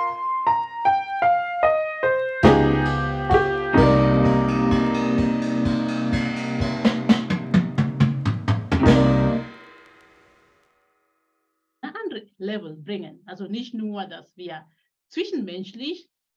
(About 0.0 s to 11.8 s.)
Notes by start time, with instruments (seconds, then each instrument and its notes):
Already playing: upright piano C6
0.47 upright piano A#5
0.85 upright piano G5
1.22 upright piano F5
1.63 upright piano D#5
2.03 upright piano C5
2.43 fingered electric bass C#2, clean electric guitar C#3 G#3 B3 F4, upright piano F3 B3 D#4 G4 G#4, kick, snare, ride
2.85 ride
3.29 upright piano F#4, kick, ride
3.34 upright piano G4
3.73 fingered electric bass C2, clean electric guitar C3, upright piano D#4, crash
3.77 clean electric guitar G3, upright piano A#4, kick
3.82 upright piano D5
3.87 clean electric guitar A#3
3.94 clean electric guitar D#4
4.24 kick, crash
4.48 crash
4.71 kick, crash
4.94 crash
5.18 kick, crash
5.42 crash
5.65 kick, crash
5.88 crash
6.12 kick, crash
6.36 crash
6.60 kick, crash
6.84 snare
7.09 snare
7.30 high tom
7.54 high tom
7.78 mid tom
8.00 mid tom
8.25 mid tom
8.48 mid tom
8.71 floor tom
8.80 clean electric guitar C3, upright piano D#4
8.85 fingered electric bass C2, clean electric guitar G3, upright piano A#4, kick, snare, crash
8.92 clean electric guitar A#3, upright piano D5
9.00 clean electric guitar D#4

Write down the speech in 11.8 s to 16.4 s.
anderes Level bringen. Also nicht nur, dass wir zwischenmenschlich